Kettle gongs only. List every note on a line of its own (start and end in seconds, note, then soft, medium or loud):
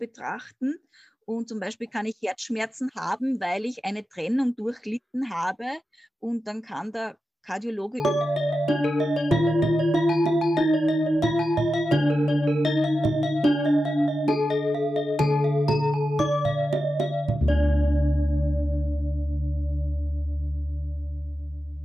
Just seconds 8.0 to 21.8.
8.00 8.64 D3 medium
8.05 9.91 D5 medium
8.68 8.76 D#4 soft
9.31 11.19 D#3 medium
9.94 10.02 D#4 medium
10.58 11.22 D#4 medium
11.23 11.31 D#4 soft
11.92 14.25 D3 medium
12.65 12.73 D#4 soft
13.44 16.16 D4 medium
14.28 14.36 D#4 soft
15.20 18.40 D3 medium
16.20 16.28 D#4 medium
17.41 21.85 D2 medium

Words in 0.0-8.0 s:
betrachten. Und zum Beispiel kann ich Herzschmerzen haben, weil ich eine Trennung durchlitten habe. Und dann kann der Kardiologe